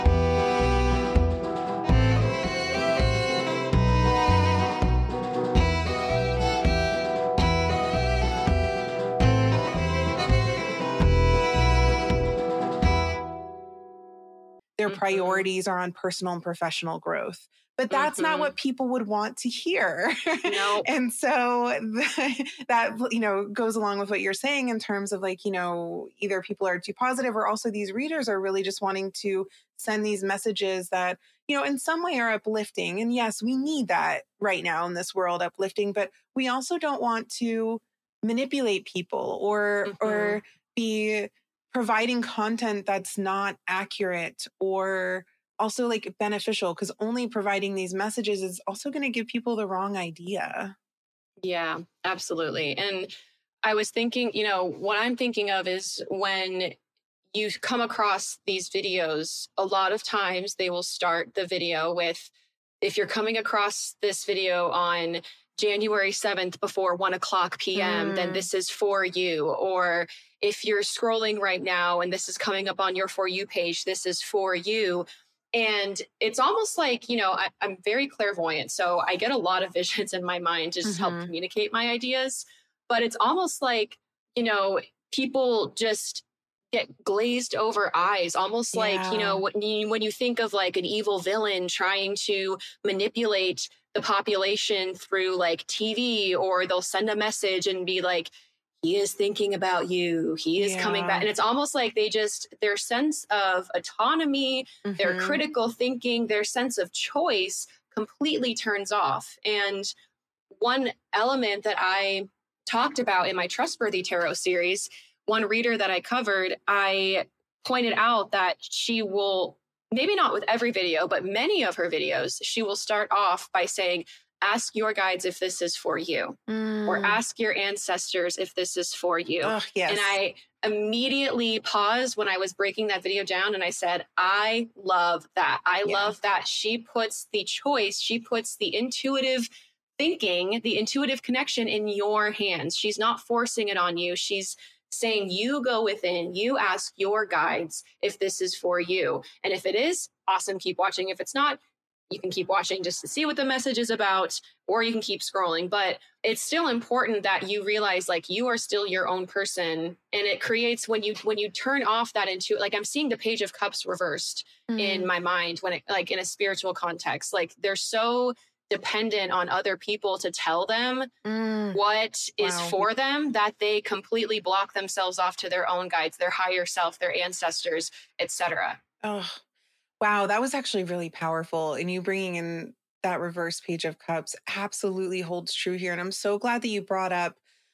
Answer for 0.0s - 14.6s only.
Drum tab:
SD |--ooo-oo-oooo-|--ooo-oo-o-oo-|-oo-oooo--oooo|--ooo-oo--ooo-|
BD |o-------o-----|o-------o-----|o-------o-----|o-------o-----|

SD |--ooo-oo-oooo-|--ooo-oo-oooo-|--o-oooo-ooooo|--------------|
BD |o-------o-----|o-------o-----|o-------o-----|o-------------|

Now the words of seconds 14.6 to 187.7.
their mm-hmm. priorities are on personal and professional growth. But that's mm-hmm. not what people would want to hear. Nope. and so the, that, you know, goes along with what you're saying in terms of like, you know, either people are too positive or also these readers are really just wanting to send these messages that, you know, in some way are uplifting. And yes, we need that right now in this world, uplifting, but we also don't want to manipulate people or mm-hmm. or be providing content that's not accurate or also like beneficial because only providing these messages is also going to give people the wrong idea. Yeah, absolutely. And I was thinking, you know, what I'm thinking of is when you come across these videos, a lot of times they will start the video with if you're coming across this video on January 7th before 1 o'clock PM, mm. then this is for you. Or if you're scrolling right now and this is coming up on your For You page, this is for you. And it's almost like, you know, I, am very clairvoyant. So I get a lot of visions in my mind to just mm-hmm. help communicate my ideas. But it's almost like, you know, people just get glazed over eyes almost yeah. like you know when you, when you think of like an evil villain trying to manipulate the population through like TV or they'll send a message and be like, he is thinking about you. He is yeah. coming back. And it's almost like they just, their sense of autonomy, mm-hmm. their critical thinking, their sense of choice completely turns off. And one element that I talked about in my Trustworthy Tarot series, one reader that I covered, I pointed out that she will maybe not with every video, but many of her videos, she will start off by saying, Ask your guides if this is for you, mm. or ask your ancestors if this is for you. Oh, yes. And I immediately paused when I was breaking that video down and I said, I love that. I yeah. love that she puts the choice, she puts the intuitive thinking, the intuitive connection in your hands. She's not forcing it on you. She's saying you go within, you ask your guides if this is for you. And if it is, awesome, keep watching. If it's not, you can keep watching just to see what the message is about, or you can keep scrolling. But it's still important that you realize like you are still your own person. And it creates when you when you turn off that into like I'm seeing the page of cups reversed mm. in my mind when it like in a spiritual context. Like they're so dependent on other people to tell them mm. what is wow. for them that they completely block themselves off to their own guides their higher self their ancestors etc oh wow that was actually really powerful and you bringing in that reverse page of cups absolutely holds true here and i'm so glad that you brought up